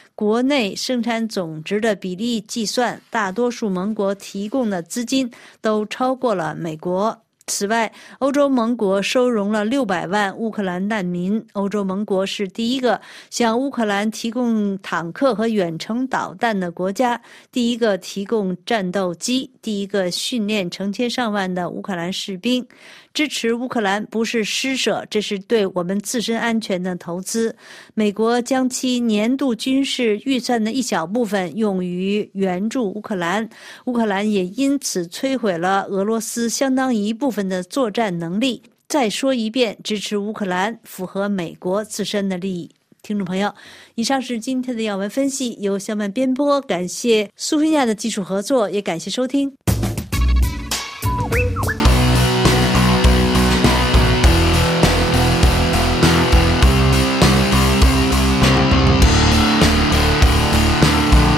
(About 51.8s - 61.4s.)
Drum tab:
CC |----------------|----------------|----------------|x---------------|
HH |o-o-o-o-o-o-o-o-|o-o-o-o-o-o-o-o-|o-o-o-o-o-o-----|--o-o-o-o-o-o-o-|
SD |----oo-----oo---|----oo------o---|----o-------o---|----o-------o---|
T1 |----------------|----------------|-------------o--|----------------|
T2 |----------------|----------------|--------------o-|----------------|
FT |----------------|----------------|---------------o|----------------|
BD |o-------o-----o-|o-------o-----o-|o-------o-------|o-------o-----o-|